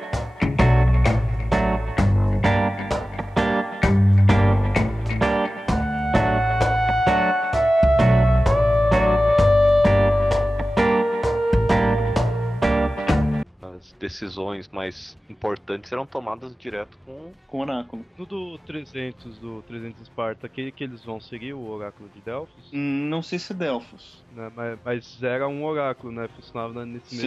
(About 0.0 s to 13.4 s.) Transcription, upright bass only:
0, 0, Header, 1, 2, 480
1, 0, Start_track
1, 0, Tempo, 925212
1, 1027, Time_signature, 4, 2, 24, 8
1, 6969, End_track
2, 0, Start_track
2, 0, Title_t, "Upright bass"
2, 0, Program_c, 0, 32
2, 220, Note_on_c, 0, 37, 98
2, 299, Note_off_c, 0, 37, 0
2, 307, Note_on_c, 0, 35, 98
2, 550, Note_off_c, 0, 35, 0
2, 550, Note_on_c, 0, 33, 95
2, 974, Note_off_c, 0, 33, 0
2, 1030, Note_on_c, 0, 31, 108
2, 1241, Note_off_c, 0, 31, 0
2, 1272, Note_on_c, 0, 31, 80
2, 1695, Note_off_c, 0, 31, 0
2, 1989, Note_on_c, 0, 43, 105
2, 2201, Note_off_c, 0, 43, 0
2, 2228, Note_on_c, 0, 31, 103
2, 2440, Note_off_c, 0, 31, 0
2, 2471, Note_on_c, 0, 33, 83
2, 2682, Note_off_c, 0, 33, 0
2, 2950, Note_on_c, 0, 38, 97
2, 3161, Note_off_c, 0, 38, 0
2, 3191, Note_on_c, 0, 33, 85
2, 3614, Note_off_c, 0, 33, 0
2, 4062, Note_on_c, 0, 37, 93
2, 4140, Note_off_c, 0, 37, 0
2, 4148, Note_on_c, 0, 35, 100
2, 4360, Note_off_c, 0, 35, 0
2, 4390, Note_on_c, 0, 33, 86
2, 4814, Note_off_c, 0, 33, 0
2, 4869, Note_on_c, 0, 31, 91
2, 5081, Note_off_c, 0, 31, 0
2, 5111, Note_on_c, 0, 31, 88
2, 5535, Note_off_c, 0, 31, 0
2, 5982, Note_on_c, 0, 33, 100
2, 6060, Note_off_c, 0, 33, 0
2, 6068, Note_on_c, 0, 33, 82
2, 6281, Note_off_c, 0, 33, 0
2, 6311, Note_on_c, 0, 34, 74
2, 6523, Note_off_c, 0, 34, 0
2, 6550, Note_on_c, 0, 37, 84
2, 6681, Note_off_c, 0, 37, 0
2, 6792, Note_on_c, 0, 38, 109
2, 6969, Note_off_c, 0, 38, 0
2, 6969, End_track
0, 0, End_of_file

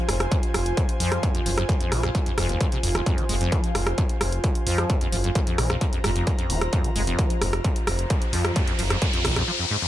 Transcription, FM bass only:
0, 0, Header, 1, 2, 480
1, 0, Start_track
1, 0, Tempo, 458015
1, 1291, Time_signature, 4, 2, 24, 8
1, 10347, End_track
2, 0, Start_track
2, 0, Title_t, "FM bass"
2, 0, Program_c, 0, 39
2, 90, Note_on_c, 0, 29, 100
2, 282, Note_off_c, 0, 29, 0
2, 571, Note_on_c, 0, 29, 89
2, 762, Note_off_c, 0, 29, 0
2, 1051, Note_on_c, 0, 41, 85
2, 1242, Note_off_c, 0, 41, 0
2, 1530, Note_on_c, 0, 30, 80
2, 1722, Note_off_c, 0, 30, 0
2, 2011, Note_on_c, 0, 34, 97
2, 2202, Note_off_c, 0, 34, 0
2, 2491, Note_on_c, 0, 29, 91
2, 2682, Note_off_c, 0, 29, 0
2, 2970, Note_on_c, 0, 29, 83
2, 3162, Note_off_c, 0, 29, 0
2, 3451, Note_on_c, 0, 29, 97
2, 3642, Note_off_c, 0, 29, 0
2, 3930, Note_on_c, 0, 29, 102
2, 4122, Note_off_c, 0, 29, 0
2, 4411, Note_on_c, 0, 29, 86
2, 4603, Note_off_c, 0, 29, 0
2, 4892, Note_on_c, 0, 41, 87
2, 5083, Note_off_c, 0, 41, 0
2, 5372, Note_on_c, 0, 30, 78
2, 5563, Note_off_c, 0, 30, 0
2, 5852, Note_on_c, 0, 34, 96
2, 6043, Note_off_c, 0, 34, 0
2, 6332, Note_on_c, 0, 29, 94
2, 6523, Note_off_c, 0, 29, 0
2, 6812, Note_on_c, 0, 27, 84
2, 7003, Note_off_c, 0, 27, 0
2, 7291, Note_on_c, 0, 29, 99
2, 7483, Note_off_c, 0, 29, 0
2, 7772, Note_on_c, 0, 29, 102
2, 7963, Note_off_c, 0, 29, 0
2, 8251, Note_on_c, 0, 29, 86
2, 8443, Note_off_c, 0, 29, 0
2, 8731, Note_on_c, 0, 41, 86
2, 8922, Note_off_c, 0, 41, 0
2, 9211, Note_on_c, 0, 30, 79
2, 9402, Note_off_c, 0, 30, 0
2, 9691, Note_on_c, 0, 34, 99
2, 9883, Note_off_c, 0, 34, 0
2, 10347, End_track
0, 0, End_of_file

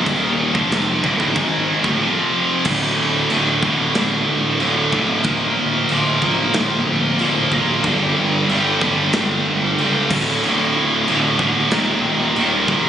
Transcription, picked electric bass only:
0, 0, Header, 1, 2, 480
1, 0, Start_track
1, 0, Tempo, 647249
1, 43, Time_signature, 4, 2, 24, 8
1, 9553, End_track
2, 0, Start_track
2, 0, Title_t, "Picked electric bass"
2, 0, Program_c, 0, 34
2, 0, Note_on_c, 0, 27, 105
2, 378, Note_off_c, 0, 27, 0
2, 408, Note_on_c, 0, 29, 97
2, 743, Note_off_c, 0, 29, 0
2, 770, Note_on_c, 0, 27, 88
2, 880, Note_off_c, 0, 27, 0
2, 889, Note_on_c, 0, 26, 86
2, 1000, Note_off_c, 0, 26, 0
2, 1008, Note_on_c, 0, 32, 90
2, 1344, Note_off_c, 0, 32, 0
2, 1366, Note_on_c, 0, 26, 84
2, 1480, Note_off_c, 0, 26, 0
2, 1969, Note_on_c, 0, 26, 101
2, 2171, Note_off_c, 0, 26, 0
2, 2211, Note_on_c, 0, 26, 91
2, 2413, Note_off_c, 0, 26, 0
2, 2451, Note_on_c, 0, 26, 83
2, 2653, Note_off_c, 0, 26, 0
2, 2691, Note_on_c, 0, 26, 89
2, 2894, Note_off_c, 0, 26, 0
2, 2936, Note_on_c, 0, 26, 99
2, 3137, Note_off_c, 0, 26, 0
2, 3169, Note_on_c, 0, 26, 93
2, 3373, Note_off_c, 0, 26, 0
2, 3413, Note_on_c, 0, 26, 98
2, 3615, Note_off_c, 0, 26, 0
2, 3649, Note_on_c, 0, 26, 97
2, 3852, Note_off_c, 0, 26, 0
2, 3889, Note_on_c, 0, 26, 100
2, 4093, Note_off_c, 0, 26, 0
2, 4135, Note_on_c, 0, 26, 89
2, 4336, Note_off_c, 0, 26, 0
2, 4372, Note_on_c, 0, 26, 90
2, 4574, Note_off_c, 0, 26, 0
2, 4612, Note_on_c, 0, 26, 89
2, 4814, Note_off_c, 0, 26, 0
2, 4850, Note_on_c, 0, 26, 93
2, 5053, Note_off_c, 0, 26, 0
2, 5088, Note_on_c, 0, 26, 85
2, 5292, Note_off_c, 0, 26, 0
2, 5336, Note_on_c, 0, 26, 97
2, 5536, Note_off_c, 0, 26, 0
2, 5575, Note_on_c, 0, 26, 101
2, 5776, Note_off_c, 0, 26, 0
2, 5815, Note_on_c, 0, 31, 108
2, 6015, Note_off_c, 0, 31, 0
2, 6054, Note_on_c, 0, 31, 83
2, 6255, Note_off_c, 0, 31, 0
2, 6295, Note_on_c, 0, 31, 87
2, 6495, Note_off_c, 0, 31, 0
2, 6533, Note_on_c, 0, 31, 84
2, 6734, Note_off_c, 0, 31, 0
2, 6772, Note_on_c, 0, 31, 87
2, 6973, Note_off_c, 0, 31, 0
2, 7024, Note_on_c, 0, 31, 87
2, 7220, Note_off_c, 0, 31, 0
2, 7261, Note_on_c, 0, 37, 90
2, 7458, Note_off_c, 0, 37, 0
2, 7492, Note_on_c, 0, 26, 94
2, 7692, Note_off_c, 0, 26, 0
2, 7745, Note_on_c, 0, 26, 97
2, 7940, Note_off_c, 0, 26, 0
2, 7977, Note_on_c, 0, 26, 76
2, 8175, Note_off_c, 0, 26, 0
2, 8223, Note_on_c, 0, 26, 101
2, 8418, Note_off_c, 0, 26, 0
2, 8447, Note_on_c, 0, 26, 90
2, 8648, Note_off_c, 0, 26, 0
2, 8689, Note_on_c, 0, 27, 94
2, 8890, Note_off_c, 0, 27, 0
2, 8921, Note_on_c, 0, 27, 90
2, 9125, Note_off_c, 0, 27, 0
2, 9161, Note_on_c, 0, 27, 100
2, 9364, Note_off_c, 0, 27, 0
2, 9405, Note_on_c, 0, 27, 90
2, 9553, Note_off_c, 0, 27, 0
2, 9553, End_track
0, 0, End_of_file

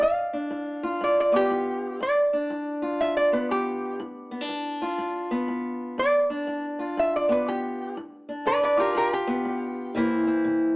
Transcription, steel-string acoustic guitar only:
0, 0, Header, 1, 2, 480
1, 0, Start_track
1, 0, Tempo, 496689
1, 9, Time_signature, 4, 2, 24, 8
1, 10397, End_track
2, 0, Start_track
2, 0, Title_t, "Steel-string acoustic guitar"
2, 0, Program_c, 0, 25
2, 14, Note_on_c, 0, 43, 76
2, 323, Note_on_c, 0, 62, 59
2, 456, Note_off_c, 0, 43, 0
2, 489, Note_on_c, 0, 43, 74
2, 805, Note_on_c, 0, 65, 69
2, 934, Note_off_c, 0, 43, 0
2, 973, Note_on_c, 0, 43, 83
2, 1275, Note_on_c, 0, 59, 63
2, 1417, Note_off_c, 0, 43, 0
2, 1451, Note_on_c, 0, 43, 73
2, 1896, Note_off_c, 0, 43, 0
2, 1910, Note_off_c, 0, 59, 0
2, 1914, Note_off_c, 0, 62, 0
2, 1915, Note_off_c, 0, 65, 0
2, 1937, Note_on_c, 0, 43, 71
2, 2253, Note_on_c, 0, 62, 57
2, 2379, Note_off_c, 0, 43, 0
2, 2417, Note_on_c, 0, 43, 69
2, 2727, Note_on_c, 0, 65, 62
2, 2860, Note_off_c, 0, 43, 0
2, 2902, Note_on_c, 0, 43, 78
2, 3211, Note_on_c, 0, 59, 57
2, 3343, Note_off_c, 0, 43, 0
2, 3386, Note_on_c, 0, 43, 69
2, 3825, Note_off_c, 0, 43, 0
2, 3862, Note_on_c, 0, 43, 81
2, 3891, Note_off_c, 0, 65, 0
2, 4164, Note_off_c, 0, 62, 0
2, 4168, Note_off_c, 0, 59, 0
2, 4168, Note_on_c, 0, 59, 59
2, 4261, Note_off_c, 0, 59, 0
2, 4261, Note_on_c, 0, 62, 51
2, 4303, Note_off_c, 0, 43, 0
2, 4339, Note_on_c, 0, 43, 67
2, 4656, Note_on_c, 0, 65, 67
2, 4782, Note_off_c, 0, 43, 0
2, 4814, Note_on_c, 0, 43, 77
2, 5130, Note_on_c, 0, 59, 59
2, 5260, Note_off_c, 0, 43, 0
2, 5296, Note_on_c, 0, 43, 74
2, 5741, Note_off_c, 0, 43, 0
2, 5778, Note_on_c, 0, 43, 78
2, 5783, Note_off_c, 0, 62, 0
2, 5807, Note_off_c, 0, 65, 0
2, 6088, Note_on_c, 0, 62, 59
2, 6222, Note_off_c, 0, 43, 0
2, 6252, Note_on_c, 0, 43, 73
2, 6560, Note_on_c, 0, 65, 70
2, 6589, Note_off_c, 0, 59, 0
2, 6699, Note_off_c, 0, 43, 0
2, 6736, Note_on_c, 0, 43, 81
2, 7041, Note_on_c, 0, 59, 57
2, 7181, Note_off_c, 0, 43, 0
2, 7224, Note_on_c, 0, 43, 72
2, 7665, Note_off_c, 0, 43, 0
2, 7675, Note_off_c, 0, 59, 0
2, 7675, Note_off_c, 0, 65, 0
2, 7679, Note_off_c, 0, 62, 0
2, 7704, Note_on_c, 0, 43, 78
2, 8009, Note_on_c, 0, 62, 54
2, 8144, Note_off_c, 0, 43, 0
2, 8172, Note_on_c, 0, 43, 74
2, 8479, Note_on_c, 0, 65, 64
2, 8618, Note_off_c, 0, 43, 0
2, 8645, Note_on_c, 0, 43, 83
2, 8961, Note_on_c, 0, 59, 58
2, 9094, Note_off_c, 0, 43, 0
2, 9132, Note_on_c, 0, 43, 70
2, 9577, Note_off_c, 0, 43, 0
2, 9592, Note_off_c, 0, 65, 0
2, 9593, Note_off_c, 0, 59, 0
2, 9597, Note_off_c, 0, 62, 0
2, 9614, Note_on_c, 0, 48, 76
2, 9620, Note_on_c, 0, 52, 64
2, 9625, Note_on_c, 0, 58, 65
2, 9632, Note_on_c, 0, 60, 60
2, 9639, Note_on_c, 0, 64, 71
2, 9926, Note_off_c, 0, 60, 0
2, 9930, Note_on_c, 0, 60, 58
2, 10059, Note_off_c, 0, 48, 0
2, 10097, Note_on_c, 0, 48, 73
2, 10394, Note_off_c, 0, 64, 0
2, 10397, Note_off_c, 0, 48, 0
2, 10397, Note_off_c, 0, 52, 0
2, 10397, Note_off_c, 0, 58, 0
2, 10397, Note_off_c, 0, 60, 0
2, 10397, End_track
0, 0, End_of_file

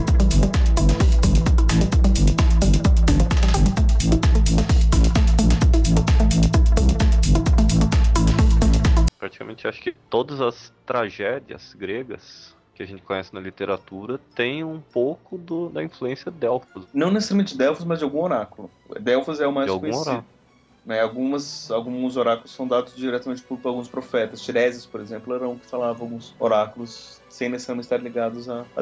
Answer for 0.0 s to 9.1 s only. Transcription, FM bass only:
0, 0, Header, 1, 2, 480
1, 0, Start_track
1, 0, Tempo, 461538
1, 82, Time_signature, 4, 2, 24, 8
1, 9447, End_track
2, 0, Start_track
2, 0, Title_t, "FM bass"
2, 0, Program_c, 0, 39
2, 323, Note_on_c, 0, 31, 99
2, 475, Note_off_c, 0, 31, 0
2, 802, Note_on_c, 0, 31, 99
2, 954, Note_off_c, 0, 31, 0
2, 1282, Note_on_c, 0, 31, 93
2, 1434, Note_off_c, 0, 31, 0
2, 1762, Note_on_c, 0, 33, 86
2, 1914, Note_off_c, 0, 33, 0
2, 2242, Note_on_c, 0, 31, 92
2, 2394, Note_off_c, 0, 31, 0
2, 2722, Note_on_c, 0, 31, 82
2, 2874, Note_off_c, 0, 31, 0
2, 3202, Note_on_c, 0, 31, 99
2, 3354, Note_off_c, 0, 31, 0
2, 3683, Note_on_c, 0, 31, 80
2, 3834, Note_off_c, 0, 31, 0
2, 4163, Note_on_c, 0, 33, 95
2, 4314, Note_off_c, 0, 33, 0
2, 4642, Note_on_c, 0, 33, 92
2, 4794, Note_off_c, 0, 33, 0
2, 5121, Note_on_c, 0, 33, 91
2, 5274, Note_off_c, 0, 33, 0
2, 5603, Note_on_c, 0, 34, 83
2, 5755, Note_off_c, 0, 34, 0
2, 6083, Note_on_c, 0, 33, 95
2, 6235, Note_off_c, 0, 33, 0
2, 6563, Note_on_c, 0, 33, 85
2, 6714, Note_off_c, 0, 33, 0
2, 7042, Note_on_c, 0, 36, 82
2, 7194, Note_off_c, 0, 36, 0
2, 7523, Note_on_c, 0, 31, 85
2, 7675, Note_off_c, 0, 31, 0
2, 8003, Note_on_c, 0, 33, 93
2, 8155, Note_off_c, 0, 33, 0
2, 8483, Note_on_c, 0, 33, 91
2, 8635, Note_off_c, 0, 33, 0
2, 8963, Note_on_c, 0, 33, 92
2, 9114, Note_off_c, 0, 33, 0
2, 9447, End_track
0, 0, End_of_file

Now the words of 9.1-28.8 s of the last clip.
Praticamente acho que todas as tragédias gregas que a gente conhece na literatura tem um pouco do, da influência de Delfos. Não necessariamente Delfos, mas de algum oráculo. Delfos é o mais de conhecido. Oráculo. Né, algumas, alguns oráculos são dados diretamente por, por alguns profetas. Tireses, por exemplo, era um que falava alguns oráculos sem necessariamente estar ligados a, a